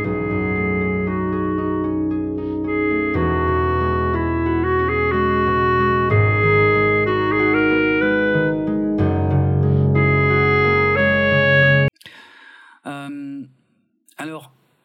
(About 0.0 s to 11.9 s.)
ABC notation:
X:1
M:3/4
L:1/16
Q:1/4=61
K:E
V:1 name="Clarinet"
G4 F4 z2 G2 | F4 E2 F G F4 | G4 F G ^A2 B2 z2 | z4 G4 c4 |]
V:2 name="Harp" clef=bass
[B,,,CDG] F,, A, C D G D C G D C A, | (3[E,,,E,,]2 B,,2 G,2 (3E2 F2 C2 (3G,2 B,,2 G,2 | (3[G,,,G,,]2 D,2 G,2 (3D2 F2 B,2 (3G,2 D,2 G,2 | (3[F,,,F,,]2 C,2 G,2 (3E2 F2 ^A,2 (3G,2 C,2 G,2 |]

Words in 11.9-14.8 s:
Euh, alors,